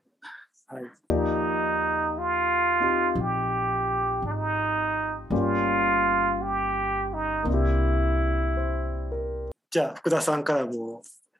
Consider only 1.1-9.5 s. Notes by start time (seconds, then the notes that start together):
Already playing: D#2 F3 A#3 D#4 D5
1.10 G4
1.14 D#4
2.18 F4
2.80 C4 D#4 F4 G4
3.15 A#1
3.21 G4
4.22 G#1 D4
4.31 D#4
5.30 G1 G3 A#3 C#4 F4 G4
5.38 F4
6.42 G4
7.13 D#4
7.43 C2 A#3 C4
7.48 D4 E4
7.54 G4
8.57 C5
9.12 A#4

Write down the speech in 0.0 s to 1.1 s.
はい、